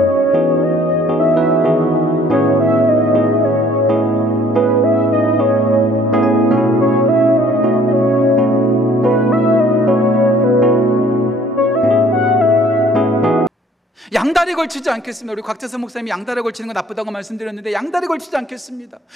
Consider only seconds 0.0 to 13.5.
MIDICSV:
0, 0, Header, 1, 3, 480
1, 0, Start_track
1, 0, Tempo, 560748
1, 51, Time_signature, 4, 2, 24, 8
1, 11531, End_track
2, 0, Start_track
2, 0, Title_t, "Soft synth lead"
2, 0, Program_c, 0, 80
2, 0, Note_on_c, 0, 73, 102
2, 542, Note_on_c, 0, 75, 100
2, 555, Note_off_c, 0, 73, 0
2, 1017, Note_off_c, 0, 75, 0
2, 1022, Note_on_c, 0, 76, 95
2, 1702, Note_off_c, 0, 76, 0
2, 1987, Note_on_c, 0, 73, 99
2, 2203, Note_off_c, 0, 73, 0
2, 2224, Note_on_c, 0, 76, 109
2, 2469, Note_on_c, 0, 75, 110
2, 2481, Note_off_c, 0, 76, 0
2, 2948, Note_on_c, 0, 73, 87
2, 2960, Note_off_c, 0, 75, 0
2, 3659, Note_off_c, 0, 73, 0
2, 3900, Note_on_c, 0, 71, 105
2, 4139, Note_on_c, 0, 76, 120
2, 4152, Note_off_c, 0, 71, 0
2, 4375, Note_off_c, 0, 76, 0
2, 4386, Note_on_c, 0, 75, 109
2, 4624, Note_on_c, 0, 73, 93
2, 4636, Note_off_c, 0, 75, 0
2, 5097, Note_off_c, 0, 73, 0
2, 5824, Note_on_c, 0, 73, 102
2, 6061, Note_on_c, 0, 76, 110
2, 6074, Note_off_c, 0, 73, 0
2, 6309, Note_on_c, 0, 75, 111
2, 6321, Note_off_c, 0, 76, 0
2, 6738, Note_off_c, 0, 75, 0
2, 6745, Note_on_c, 0, 75, 61
2, 6787, Note_on_c, 0, 73, 89
2, 6799, Note_off_c, 0, 75, 0
2, 7499, Note_off_c, 0, 73, 0
2, 7739, Note_on_c, 0, 71, 109
2, 7978, Note_on_c, 0, 76, 118
2, 7991, Note_off_c, 0, 71, 0
2, 8216, Note_on_c, 0, 75, 108
2, 8229, Note_off_c, 0, 76, 0
2, 8451, Note_on_c, 0, 73, 107
2, 8464, Note_off_c, 0, 75, 0
2, 8933, Note_on_c, 0, 71, 87
2, 8946, Note_off_c, 0, 73, 0
2, 9412, Note_off_c, 0, 71, 0
2, 9903, Note_on_c, 0, 73, 94
2, 10057, Note_on_c, 0, 76, 99
2, 10070, Note_off_c, 0, 73, 0
2, 10373, Note_off_c, 0, 76, 0
2, 10378, Note_on_c, 0, 78, 113
2, 10621, Note_on_c, 0, 76, 98
2, 10633, Note_off_c, 0, 78, 0
2, 11336, Note_off_c, 0, 76, 0
2, 11531, End_track
3, 0, Start_track
3, 0, Title_t, "Tine electric piano"
3, 0, Program_c, 1, 4
3, 0, Control_c, 1, 64, 127
3, 63, Control_c, 1, 64, 0
3, 188, Control_c, 1, 64, 127
3, 286, Note_on_c, 1, 52, 90
3, 289, Note_on_c, 1, 59, 74
3, 293, Note_on_c, 1, 63, 71
3, 295, Note_on_c, 1, 66, 81
3, 297, Note_on_c, 1, 68, 86
3, 782, Note_off_c, 1, 52, 0
3, 784, Note_off_c, 1, 59, 0
3, 785, Note_off_c, 1, 63, 0
3, 786, Note_off_c, 1, 66, 0
3, 788, Note_off_c, 1, 68, 0
3, 928, Note_on_c, 1, 52, 69
3, 929, Note_on_c, 1, 59, 63
3, 932, Note_on_c, 1, 63, 64
3, 935, Note_on_c, 1, 66, 69
3, 937, Note_on_c, 1, 68, 82
3, 1111, Note_off_c, 1, 52, 0
3, 1111, Note_off_c, 1, 59, 0
3, 1112, Note_off_c, 1, 63, 0
3, 1114, Note_off_c, 1, 66, 0
3, 1115, Note_off_c, 1, 68, 0
3, 1162, Note_on_c, 1, 52, 68
3, 1165, Note_on_c, 1, 59, 67
3, 1169, Note_on_c, 1, 63, 67
3, 1172, Note_on_c, 1, 66, 65
3, 1173, Note_on_c, 1, 71, 87
3, 1348, Note_off_c, 1, 52, 0
3, 1349, Note_off_c, 1, 59, 0
3, 1351, Note_off_c, 1, 63, 0
3, 1352, Note_off_c, 1, 66, 0
3, 1353, Note_off_c, 1, 71, 0
3, 1404, Note_on_c, 1, 52, 74
3, 1405, Note_on_c, 1, 59, 78
3, 1409, Note_on_c, 1, 51, 72
3, 1412, Note_on_c, 1, 66, 79
3, 1414, Note_on_c, 1, 68, 92
3, 1893, Note_off_c, 1, 52, 0
3, 1894, Note_off_c, 1, 59, 0
3, 1895, Note_off_c, 1, 51, 0
3, 1897, Note_off_c, 1, 66, 0
3, 1898, Note_off_c, 1, 68, 0
3, 1966, Note_on_c, 1, 45, 79
3, 1968, Note_on_c, 1, 59, 79
3, 1970, Note_on_c, 1, 61, 82
3, 1974, Note_on_c, 1, 64, 75
3, 1977, Note_on_c, 1, 68, 89
3, 1984, Control_c, 1, 64, 0
3, 2135, Control_c, 1, 64, 127
3, 2590, Note_off_c, 1, 45, 0
3, 2591, Note_off_c, 1, 59, 0
3, 2592, Note_off_c, 1, 61, 0
3, 2594, Note_off_c, 1, 64, 0
3, 2595, Note_off_c, 1, 68, 0
3, 2688, Note_on_c, 1, 45, 64
3, 2691, Note_on_c, 1, 59, 63
3, 2694, Note_on_c, 1, 61, 62
3, 2696, Note_on_c, 1, 64, 60
3, 2700, Note_on_c, 1, 68, 77
3, 3183, Note_off_c, 1, 45, 0
3, 3184, Note_off_c, 1, 59, 0
3, 3186, Note_off_c, 1, 61, 0
3, 3187, Note_off_c, 1, 64, 0
3, 3189, Note_off_c, 1, 68, 0
3, 3325, Note_on_c, 1, 45, 80
3, 3329, Note_on_c, 1, 59, 73
3, 3331, Note_on_c, 1, 61, 75
3, 3332, Note_on_c, 1, 64, 77
3, 3337, Note_on_c, 1, 68, 84
3, 3813, Note_off_c, 1, 45, 0
3, 3815, Note_off_c, 1, 59, 0
3, 3817, Note_off_c, 1, 61, 0
3, 3817, Note_off_c, 1, 64, 0
3, 3819, Note_off_c, 1, 68, 0
3, 3893, Note_on_c, 1, 45, 72
3, 3894, Note_on_c, 1, 59, 71
3, 3897, Note_on_c, 1, 61, 69
3, 3899, Note_on_c, 1, 64, 75
3, 3903, Note_on_c, 1, 68, 85
3, 4514, Note_off_c, 1, 45, 0
3, 4514, Note_off_c, 1, 59, 0
3, 4515, Note_off_c, 1, 61, 0
3, 4517, Note_off_c, 1, 64, 0
3, 4519, Note_off_c, 1, 68, 0
3, 4609, Note_on_c, 1, 45, 66
3, 4615, Note_on_c, 1, 59, 62
3, 4617, Note_on_c, 1, 61, 59
3, 4618, Note_on_c, 1, 64, 64
3, 4619, Note_on_c, 1, 68, 78
3, 5103, Note_off_c, 1, 45, 0
3, 5106, Note_off_c, 1, 59, 0
3, 5107, Note_off_c, 1, 61, 0
3, 5108, Note_off_c, 1, 64, 0
3, 5109, Note_off_c, 1, 68, 0
3, 5243, Note_on_c, 1, 45, 98
3, 5245, Note_on_c, 1, 59, 80
3, 5248, Note_on_c, 1, 61, 90
3, 5251, Note_on_c, 1, 64, 89
3, 5253, Note_on_c, 1, 68, 107
3, 5333, Note_on_c, 1, 80, 78
3, 5555, Note_off_c, 1, 80, 0
3, 5562, Note_off_c, 1, 61, 0
3, 5566, Note_on_c, 1, 47, 86
3, 5569, Note_off_c, 1, 45, 0
3, 5569, Note_off_c, 1, 59, 0
3, 5570, Note_on_c, 1, 57, 87
3, 5572, Note_on_c, 1, 61, 84
3, 5572, Note_on_c, 1, 76, 69
3, 5573, Note_off_c, 1, 64, 0
3, 5574, Note_off_c, 1, 68, 0
3, 5575, Note_on_c, 1, 63, 65
3, 5577, Note_on_c, 1, 66, 97
3, 5583, Control_c, 1, 64, 0
3, 5629, Note_on_c, 1, 64, 85
3, 5646, Note_off_c, 1, 63, 0
3, 5745, Control_c, 1, 64, 127
3, 5795, Note_off_c, 1, 76, 0
3, 6373, Note_off_c, 1, 47, 0
3, 6375, Note_off_c, 1, 57, 0
3, 6376, Note_off_c, 1, 61, 0
3, 6378, Note_off_c, 1, 66, 0
3, 6404, Note_off_c, 1, 64, 0
3, 6529, Note_on_c, 1, 47, 73
3, 6531, Note_on_c, 1, 57, 63
3, 6536, Note_on_c, 1, 61, 61
3, 6537, Note_on_c, 1, 64, 65
3, 6541, Note_on_c, 1, 66, 80
3, 7024, Note_off_c, 1, 47, 0
3, 7024, Note_off_c, 1, 57, 0
3, 7027, Note_off_c, 1, 61, 0
3, 7027, Note_off_c, 1, 64, 0
3, 7030, Note_off_c, 1, 66, 0
3, 7166, Note_on_c, 1, 47, 82
3, 7170, Note_on_c, 1, 57, 77
3, 7172, Note_on_c, 1, 61, 73
3, 7174, Note_on_c, 1, 64, 73
3, 7178, Note_on_c, 1, 66, 86
3, 7654, Note_off_c, 1, 47, 0
3, 7656, Note_off_c, 1, 57, 0
3, 7657, Note_off_c, 1, 61, 0
3, 7658, Note_off_c, 1, 64, 0
3, 7660, Note_off_c, 1, 66, 0
3, 7729, Note_on_c, 1, 47, 78
3, 7733, Note_on_c, 1, 57, 72
3, 7734, Note_on_c, 1, 61, 72
3, 7738, Note_on_c, 1, 63, 53
3, 7740, Note_on_c, 1, 66, 79
3, 7794, Note_on_c, 1, 64, 69
3, 7807, Note_off_c, 1, 63, 0
3, 8352, Note_off_c, 1, 47, 0
3, 8354, Note_off_c, 1, 57, 0
3, 8354, Note_off_c, 1, 61, 0
3, 8357, Note_off_c, 1, 66, 0
3, 8384, Note_off_c, 1, 64, 0
3, 8448, Note_on_c, 1, 47, 72
3, 8450, Note_on_c, 1, 57, 65
3, 8453, Note_on_c, 1, 61, 64
3, 8455, Note_on_c, 1, 64, 64
3, 8457, Note_on_c, 1, 66, 76
3, 8943, Note_off_c, 1, 47, 0
3, 8944, Note_off_c, 1, 57, 0
3, 8945, Note_off_c, 1, 61, 0
3, 8946, Note_off_c, 1, 64, 0
3, 8947, Note_off_c, 1, 66, 0
3, 9087, Note_on_c, 1, 47, 79
3, 9089, Note_on_c, 1, 57, 75
3, 9090, Note_on_c, 1, 61, 77
3, 9093, Note_on_c, 1, 64, 73
3, 9096, Note_on_c, 1, 66, 93
3, 9574, Note_off_c, 1, 47, 0
3, 9576, Note_off_c, 1, 57, 0
3, 9576, Note_off_c, 1, 61, 0
3, 9578, Note_off_c, 1, 64, 0
3, 9579, Note_off_c, 1, 66, 0
3, 9663, Control_c, 1, 64, 0
3, 9834, Control_c, 1, 64, 127
3, 10127, Note_on_c, 1, 45, 74
3, 10129, Note_on_c, 1, 59, 68
3, 10129, Note_on_c, 1, 61, 73
3, 10133, Note_on_c, 1, 64, 64
3, 10136, Note_on_c, 1, 67, 66
3, 10191, Note_on_c, 1, 68, 84
3, 10206, Note_off_c, 1, 67, 0
3, 10933, Note_off_c, 1, 45, 0
3, 10934, Note_off_c, 1, 59, 0
3, 10934, Note_off_c, 1, 61, 0
3, 10936, Note_off_c, 1, 64, 0
3, 10965, Note_off_c, 1, 68, 0
3, 11082, Note_on_c, 1, 45, 86
3, 11085, Note_on_c, 1, 59, 89
3, 11087, Note_on_c, 1, 61, 85
3, 11089, Note_on_c, 1, 64, 92
3, 11094, Note_on_c, 1, 68, 104
3, 11316, Note_off_c, 1, 59, 0
3, 11323, Note_on_c, 1, 52, 92
3, 11324, Note_off_c, 1, 68, 0
3, 11326, Note_off_c, 1, 45, 0
3, 11326, Note_on_c, 1, 59, 87
3, 11328, Note_on_c, 1, 63, 87
3, 11329, Note_off_c, 1, 61, 0
3, 11330, Note_off_c, 1, 64, 0
3, 11331, Note_on_c, 1, 66, 82
3, 11334, Note_on_c, 1, 68, 100
3, 11341, Control_c, 1, 64, 0
3, 11498, Control_c, 1, 64, 127
3, 11531, Note_off_c, 1, 52, 0
3, 11531, Note_off_c, 1, 59, 0
3, 11531, Note_off_c, 1, 63, 0
3, 11531, Note_off_c, 1, 66, 0
3, 11531, Note_off_c, 1, 68, 0
3, 11531, End_track
0, 0, End_of_file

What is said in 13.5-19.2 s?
양다리 걸치지 않겠습니다. 우리 곽재선 목사님이 양다리 걸치는 거 나쁘다고 말씀드렸는데 양다리 걸치지 않겠습니다.